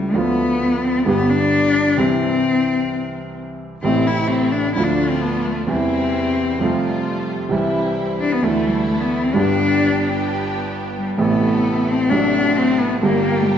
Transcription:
Already playing: C#3 G3 A3 E4
0.12 D2 D3 F3 A3 B3
0.17 F4
0.86 C4
1.04 G1 G2 D3 G3 B3
1.09 G4
1.30 D4
1.96 C2 C3 E3 G3 C4 E4
3.83 A1 A2 C3 E3 A3 C4 E4
4.07 E4
4.27 C4
4.52 D4
4.75 D2 D3 F3 A3 D4 E4 F4
4.79 F4
4.84 D4
5.10 C4
5.22 B3
5.45 A3
5.67 E2 C3 E3 G3 C4 E4
5.71 E4
6.59 F2 C3 F3 G3 A3 F4
6.63 F4
7.49 C2 C3 E3 G3 C4 E4
8.21 D4
8.32 B3
8.41 D2 D3 E3 A3 D4 E4
8.45 E4
8.67 G3
8.89 A3
9.00 B3
9.24 C4
9.33 G1 G2 D3 G3 B3 D4 G4
10.97 G3
11.17 A1 A2 C3 E3 A3 B3 E4 A4
11.21 E4
11.89 C4
12.09 A1 A2 C3 F#3 A3 C4 D4 F#4
12.13 D4
12.57 C4
12.78 B3
13.01 G1 G2 D3 G3 A#3 D4 G4
13.48 G3

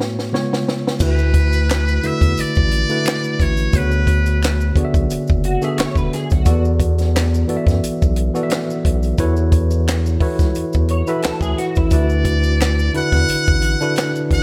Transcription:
Already playing: A2 A3 B3 F#4 C#5
0.01 snare
0.19 snare
0.32 C#3 G#3 B3 F4 C#5, snare
0.53 snare
0.69 snare
0.87 snare
1.00 D2 D3 A3 E4 F#4 B4, kick, crash, maracas
1.05 B4
1.18 maracas
1.34 kick, closed hi-hat, maracas
1.53 closed hi-hat, maracas
1.70 finger snap, snare, clap, closed hi-hat, maracas
1.88 maracas
2.03 E2 D3 A3 E4 F#4 B4 E5, closed hi-hat
2.21 E2, kick, closed hi-hat, maracas
2.37 A1 D5, closed hi-hat, maracas
2.55 A1, kick, maracas
2.71 closed hi-hat
2.89 D3 A3 E4 F#4 B4, closed hi-hat, maracas
3.05 finger snap, snare, clap, closed hi-hat, maracas
3.24 maracas
3.40 A1 C#5, kick, snare, closed hi-hat
3.57 closed hi-hat, maracas
3.73 D2 C#3 B3 F#4 G#4 B4 C#5, kick, closed hi-hat, maracas
3.80 D3
3.92 maracas
4.07 kick, closed hi-hat, maracas
4.26 closed hi-hat, maracas
4.43 finger snap, snare, clap, closed hi-hat, maracas
4.61 maracas
4.76 B1 D3 B3 F#4 G#4 D5, kick, closed hi-hat
4.85 E5
4.94 B1, kick, closed hi-hat, maracas
5.10 F#1, closed hi-hat, maracas
5.28 F#1, kick, maracas
5.44 F#4, closed hi-hat
5.62 D3 B3 F#4 G#4 E5, closed hi-hat, maracas
5.78 E1 C#5, finger snap, snare, clap, closed hi-hat, maracas
5.95 E1 B4, kick, maracas
6.13 G#4, snare, closed hi-hat
6.30 B1 F#4, kick, closed hi-hat, maracas
6.45 E2 E3 B3 F#4 A4 D5, kick, closed hi-hat, maracas
6.65 maracas
6.80 kick, closed hi-hat, maracas
6.98 snare, closed hi-hat, maracas
7.16 finger snap, snare, clap, closed hi-hat, maracas
7.34 maracas
7.48 F#2 E3 B3 F#4 A4 D5, closed hi-hat
7.57 E5
7.67 F#2, kick, snare, closed hi-hat, maracas
7.83 B1, closed hi-hat, maracas
8.02 B1, kick, maracas
8.16 closed hi-hat
8.34 E3 B3 F#4 A4 D5, closed hi-hat, maracas
8.43 E5
8.50 finger snap, snare, clap, closed hi-hat, maracas
8.70 maracas
8.85 B1, kick, closed hi-hat
9.03 closed hi-hat, maracas
9.18 E2 E3 E4 F#4 A4 B4 C#5, kick, closed hi-hat, maracas
9.37 maracas
9.52 kick, closed hi-hat, maracas
9.71 maracas
9.88 finger snap, snare, clap, closed hi-hat, maracas
10.06 maracas
10.20 C#2 E3 E4 F#4 A4 B4 C#5, kick, open hi-hat
10.39 C#2, kick, snare, closed hi-hat, maracas
10.55 E2, closed hi-hat, maracas
10.73 E2, kick, maracas
10.88 C#5, closed hi-hat
11.07 E3 E4 F#4 A4 B4 E5, closed hi-hat, maracas
11.22 D2 A4, finger snap, snare, clap, closed hi-hat, maracas
11.41 D2 G#4, kick, maracas
11.58 F#4, snare, closed hi-hat
11.75 A1 E4, kick, maracas
11.91 D2 D3 D4 E4 F#4 B4 D5, kick, closed hi-hat, maracas
12.09 maracas
12.25 kick, closed hi-hat, maracas
12.43 maracas
12.61 finger snap, snare, clap, closed hi-hat, maracas
12.79 maracas
12.94 E2 D3 D4 E4 F#4 B4 F#5, closed hi-hat
13.12 E2, kick, snare, maracas
13.28 A1, closed hi-hat, maracas
13.46 A1, kick, maracas
13.62 closed hi-hat
13.81 D3 D4 E4 F#4 B4, closed hi-hat, maracas
13.96 finger snap, snare, clap, closed hi-hat, maracas
14.15 maracas
14.31 A1 F#5, kick, snare, closed hi-hat

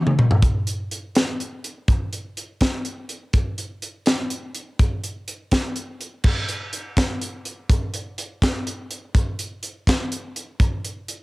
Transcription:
0.07 mid tom
0.19 mid tom
0.31 floor tom
0.42 kick, closed hi-hat
0.67 closed hi-hat
0.91 closed hi-hat
1.15 snare, closed hi-hat
1.40 closed hi-hat
1.64 closed hi-hat
1.88 kick, closed hi-hat
2.13 closed hi-hat
2.37 closed hi-hat
2.61 kick, snare, closed hi-hat
2.85 closed hi-hat
3.09 closed hi-hat
3.33 kick, closed hi-hat
3.58 closed hi-hat
3.82 closed hi-hat
4.06 snare, closed hi-hat
4.30 closed hi-hat
4.55 closed hi-hat
4.79 kick, closed hi-hat
5.04 closed hi-hat
5.28 closed hi-hat
5.51 kick, snare, closed hi-hat
5.76 closed hi-hat
6.01 closed hi-hat
6.24 kick, crash
6.49 closed hi-hat
6.73 closed hi-hat
6.97 kick, snare, closed hi-hat
7.21 closed hi-hat
7.45 closed hi-hat
7.69 kick, closed hi-hat
7.94 closed hi-hat
8.18 closed hi-hat
8.42 kick, snare, closed hi-hat
8.67 closed hi-hat
8.90 closed hi-hat
9.15 kick, closed hi-hat
9.39 closed hi-hat
9.63 closed hi-hat
9.87 kick, snare, closed hi-hat
10.12 closed hi-hat
10.36 closed hi-hat
10.60 kick, closed hi-hat
10.85 closed hi-hat
11.08 closed hi-hat

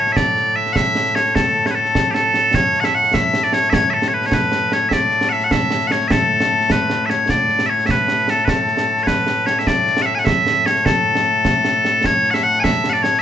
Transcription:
Already playing: A2 A3 C#5
0.07 snare
0.12 E5
0.17 D5, concert bass drum, snare
0.37 snare
0.56 E5
0.66 snare
0.73 E5 F#5, concert bass drum, snare
0.95 snare
1.06 snare
1.15 C#5, snare
1.26 snare
1.35 A4, concert bass drum, snare
1.66 C#5, snare
1.70 B4
1.75 A4
1.85 snare
1.95 concert bass drum, snare
2.11 G4 A4, snare
2.34 snare
2.54 C#5, concert bass drum, snare
2.74 snare
2.80 F#5, snare
2.85 E5
2.95 F#5
3.04 snare
3.14 E5, concert bass drum, snare
3.34 snare
3.43 D5, snare
3.53 C#5, snare
3.63 snare
3.70 E5, concert bass drum, snare
3.74 C#5
3.90 A4 E5
4.02 snare
4.08 C#5
4.14 B4
4.22 C#5, snare
4.32 B4, concert bass drum, snare
4.52 snare
4.72 C#5, snare
4.89 E5, concert bass drum, snare
4.93 D5
5.11 snare
5.21 snare
5.29 E5 F#5
5.40 F#5, snare
5.51 E5, concert bass drum, snare
5.71 snare
5.81 snare
5.87 F#5, snare
5.92 C#5
6.01 snare
6.08 A4 E5, concert bass drum, snare
6.40 snare
6.61 snare
6.70 B4, concert bass drum, snare
6.90 snare
7.06 E5, snare
7.10 C#5
7.29 D5, concert bass drum, snare
7.49 snare
7.59 snare
7.66 C#5 E5
7.79 snare
7.86 E5, concert bass drum, snare
7.91 B4
8.08 snare
8.18 snare
8.28 A4, snare
8.38 snare
8.45 B4, concert bass drum, snare
8.50 A4
8.68 snare
8.77 snare
8.98 snare
9.03 B4 C#5
9.07 concert bass drum, snare
9.27 snare
9.46 C#5, snare
9.59 E5
9.67 D5, concert bass drum, snare
9.87 snare
9.97 snare
10.02 E5 F#5
10.15 G#5, snare
10.19 F#5
10.25 E5, concert bass drum, snare
10.47 snare
10.66 C#5, snare
10.76 snare
10.85 A4, concert bass drum, snare
11.15 snare
11.45 concert bass drum, snare
11.65 snare
11.85 snare
12.04 C#5, concert bass drum, snare
12.24 snare
12.31 E5 F#5, snare
12.43 F#5
12.54 snare
12.60 E5 G#5
12.64 concert bass drum, snare
12.84 snare
12.90 D5 F#5
12.94 snare
13.03 C#5, snare
13.14 snare

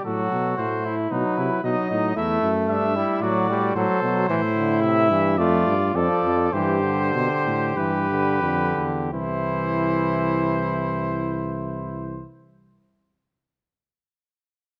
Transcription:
0.05 A2 F#3 F#4 A4
0.32 B2
0.57 A2 A3 C5
0.85 E4
1.11 B2 F#3 D#4 B4
1.38 C3 E4
1.63 B2 F#3 D#4 D#5
1.91 A2 D#4
2.16 E2 A3 E4 E5
2.42 F#2
2.69 G2 D4 E5
2.96 G3 E4
3.21 A2 F#3 F#4 D5
3.50 G3
3.75 A2 F#3 A4 C5
4.02 B2 F#3
4.29 A2 E3 E4 C5
4.56 D3
4.82 C3 E5
5.10 G2 E3
5.37 F2 A3 F4 D5
5.67 G2
5.94 F2 F3 A4 D5
6.24 F2
6.53 G2 E3 G4 C5
6.83 D3
7.13 B2 G4
7.46 A2
7.76 G2 E3 B4
8.10 D3
8.42 F2 D3
8.77 E2
9.12 C2 E3 E4 C5

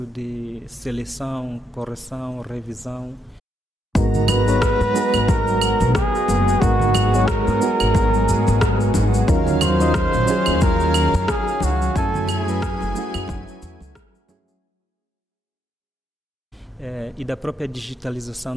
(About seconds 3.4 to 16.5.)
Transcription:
3.95 G#1 G#3 B3 D#4 F#4 A#4 A#5, kick, shaker
4.14 low conga, shaker
4.28 B4, high conga, claves, shaker
4.47 G#3 B3 D#4 F#4 C#5, shaker
4.62 kick, cross-stick, shaker
4.81 G#2, high conga, shaker
4.93 G#3 B3 D#4 F#4 G#4, shaker
5.14 G#1, claves, shaker
5.28 A#4, kick, high conga, shaker
5.48 shaker
5.61 claves, shaker
5.80 B1, high conga, shaker
5.95 G#4, kick, cross-stick, shaker
6.15 shaker
6.28 F#1, high conga, shaker
6.48 shaker
6.61 G#1 G#3 B3 D#4 F#4 G#4 A#4, kick, shaker
6.80 low conga, shaker
6.94 high conga, claves, shaker
7.13 G#3 B3 D#4 F#4 C#5, shaker
7.27 A#4, kick, cross-stick, shaker
7.47 G#2, high conga, shaker
7.60 G#3 B3 D#4 F#4, shaker
7.64 G#4
7.80 G#1, claves, shaker
7.94 kick, high conga, shaker
8.14 shaker
8.29 G#2, shaker
8.47 G#1, high conga, shaker
8.61 kick, cross-stick, shaker
8.81 shaker
8.94 G#1, high conga, shaker
9.14 shaker
9.27 D#2 D#3 F#3 C#4 D#4 F4 A#4 F5, kick, shaker
9.47 low conga, shaker
9.61 C5, high conga, claves, shaker
9.80 F#3 C#4 D#4 F4 D#5, shaker
9.94 kick, cross-stick, shaker
10.13 A#1, high conga, shaker
10.26 F#3 C#4 D#4 F4, shaker
10.30 G#4
10.46 D#2, claves, shaker
10.61 A#4, kick, high conga, shaker
10.80 shaker
10.94 claves, shaker
11.13 F#2, high conga, shaker
11.28 G#4, kick, cross-stick, shaker
11.48 shaker
11.60 C#2 F#4, high conga, shaker
11.82 shaker
11.95 F#2 F#3 A3 C#4 E4 A4 G#5, kick, shaker
12.14 low conga, shaker
12.28 G#4, high conga, claves, shaker
12.47 F#3 A3 C#4 E4 B4, shaker
12.62 kick, cross-stick, shaker
12.81 F#1, high conga, shaker
12.94 F#3 A3 C#4 E4 F#4, shaker
13.14 F#2, claves, shaker
13.28 F#1, kick, high conga, shaker
13.48 shaker
13.62 E2, shaker
13.80 C#2, high conga, shaker
13.95 kick, cross-stick, shaker
14.15 shaker
14.28 F#3 A3 C#4 E4 G#4, high conga, shaker
14.48 shaker

